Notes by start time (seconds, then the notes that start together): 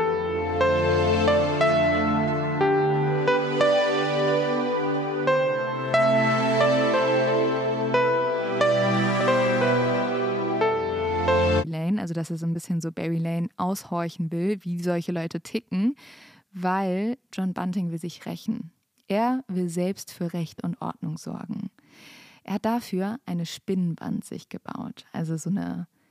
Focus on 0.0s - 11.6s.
Already playing: F2 D3 A3 F4 A4
0.61 C5
1.28 D5
1.61 E5
2.61 B3 G4 B4
3.28 B4
3.61 D5
5.27 C3 A3 E4 A4 C5
5.94 E5
6.61 D5
6.94 C5
7.94 B2 G3 E4 G4 B4
8.61 D5
9.21 D5
9.28 C5
9.61 B4
10.61 F2 D3 A3 F4 A4
11.28 C5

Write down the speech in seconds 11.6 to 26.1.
Lane, also dass er so ein bisschen so Barry Lane aushorchen will, wie solche Leute ticken, weil John Bunting will sich rächen. Er will selbst für Recht und Ordnung sorgen. Er hat dafür eine Spinnenwand sich gebaut, also so eine